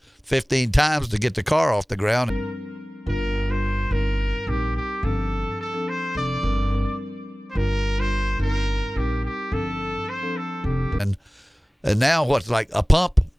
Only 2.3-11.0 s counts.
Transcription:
Already playing: marimba G3 C4 D4 A#4, trumpet A#4
3.06 upright bass G1, marimba G3 D4 F4 A#4, trumpet A#4
3.49 marimba G3 D4 F4 A#4, trumpet C5
3.91 upright bass G1, marimba G3 C4 D#4 A#4, trumpet A#4
4.47 upright bass A#1, marimba G3 C4 D#4 A#4, trumpet G4
4.76 trumpet G4
5.03 upright bass G1, marimba F3 C4 D4 A4, trumpet A4
5.60 trumpet A4
5.74 marimba F3 C4 D4 A4
5.89 trumpet C5
6.15 upright bass F1, marimba F3 C4 D4 A4, trumpet D5
6.43 upright bass G1, marimba G3 C4 D4 A#4
6.71 marimba G3 C4 D4 A#4
7.50 trumpet C5
7.55 upright bass G1, marimba G3 D4 F4 A#4, trumpet A#4
7.98 marimba G3 D4 F4 A#4, trumpet C5
8.39 upright bass G1, marimba G3 C4 D#4 A#4, trumpet A#4
8.95 upright bass A#1, marimba G3 C4 D#4 A#4, trumpet G4
9.25 trumpet G4
9.52 upright bass G1, marimba F3 C4 D4 A4, trumpet A4
10.09 trumpet C5
10.22 marimba F3 C4 D4 A4
10.37 trumpet A4
10.64 upright bass F1, marimba F3 C4 D4 A4, trumpet G4
10.92 upright bass G1, marimba G3 C4 D4 A#4

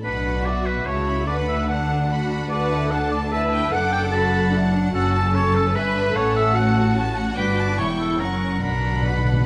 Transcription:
0.03 double bass section B1, cello section B2, viola section D4, violin section D4 F#5 B5, oboe B4
0.24 violin section F#4
0.45 viola section F#4, oboe D5, violin section E5 F#5
0.66 oboe B4
0.86 double bass section C#2, cello section C#3, violin section E4 E5 A5, viola section F#4, oboe C#5
1.08 violin section B5
1.27 double bass section D2, cello section D3, violin section D4 F#5 B5, viola section B4, oboe D5
1.48 oboe E5
1.68 viola section D4, violin section D4 F#5 A5, oboe F#5
2.09 viola section F#4, violin section F#5 B5
2.30 violin section B5
2.50 double bass section D2, cello section D3, violin section F#4 F#5 A5, viola section B4, oboe D5
2.72 violin section E4
2.91 violin section D4 A5, viola section A4, oboe F#5
3.11 oboe D5
3.31 violin section E4 A5, viola section B4, oboe E5
3.53 violin section G5
3.72 double bass section F#1, cello section F#2, violin section D4 F#5 D6, viola section A4, oboe F#5
3.92 oboe G5
4.12 violin section F#4 B5, oboe A5
4.53 viola section D4, violin section E4 A5
4.74 violin section D4
4.93 double bass section F#1, cello section F#2, violin section C#4 F#5, viola section F#4, oboe A4
5.14 violin section A5
5.34 viola section A4, oboe C#5, violin section A5
5.55 oboe A4
5.74 double bass section G1, cello section G2, violin section C#4 E5 B5, viola section B4, oboe B4
5.96 violin section D4
6.15 double bass section A1, cello section A2, violin section C#4 F#5 A5, viola section A4, oboe C#5
6.36 oboe E5
6.55 violin section C#4, viola section F#4, oboe F#5
6.75 violin section F#4
6.96 viola section C#4, violin section A5
7.16 violin section F#5
7.37 double bass section G1, cello section G2, viola section D4, oboe B4, violin section G5 D6
7.59 violin section A5
7.78 double bass section E1, cello section E2, viola section E4, violin section E4 G5 C#6, oboe C#5
7.99 oboe A4
8.19 double bass section F#1, cello section F#2, viola section C#4, violin section C#4 F#5 C#6, oboe A#4
8.42 violin section C#4
8.62 double bass section B1, timpani B2, cello section B2, viola section D4, violin section D4 F#5 B5, oboe A#4
8.71 timpani B2
8.79 timpani B2
8.86 timpani B2
8.94 timpani B2
9.02 timpani B2, oboe B4
9.10 timpani B2
9.18 timpani B2
9.25 timpani B2
9.33 timpani B2
9.41 timpani B2

